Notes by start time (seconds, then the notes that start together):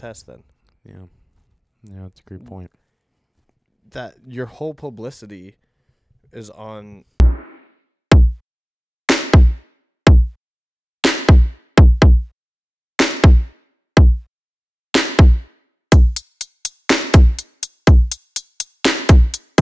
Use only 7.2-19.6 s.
8.12 kick
9.10 snare
9.33 kick
10.07 kick
11.05 snare
11.29 kick
11.78 kick
12.02 kick
13.00 snare
13.24 kick
13.97 kick
14.95 snare
15.19 kick
15.92 kick, closed hi-hat
16.16 closed hi-hat
16.41 closed hi-hat
16.65 closed hi-hat
16.90 snare, closed hi-hat
17.14 kick, closed hi-hat
17.39 closed hi-hat
17.63 closed hi-hat
17.87 kick, closed hi-hat
18.11 closed hi-hat
18.36 closed hi-hat
18.60 closed hi-hat
18.85 snare, closed hi-hat
19.09 kick, closed hi-hat
19.34 closed hi-hat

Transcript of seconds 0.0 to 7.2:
test then? Yeah. Yeah, that's a great mm. point. That your whole publicity is on